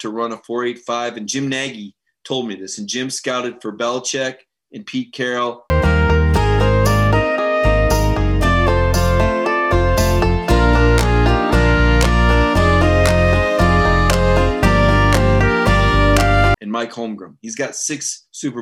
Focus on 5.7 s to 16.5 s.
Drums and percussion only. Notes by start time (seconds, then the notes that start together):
6.86 tambourine
7.90 tambourine
8.94 tambourine
9.98 tambourine
10.99 clap
12.02 clap
13.07 clap
14.11 clap
15.14 clap
16.17 clap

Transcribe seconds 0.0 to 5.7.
to run a 485, and Jim Nagy told me this, and Jim scouted for Belichick and Pete Carroll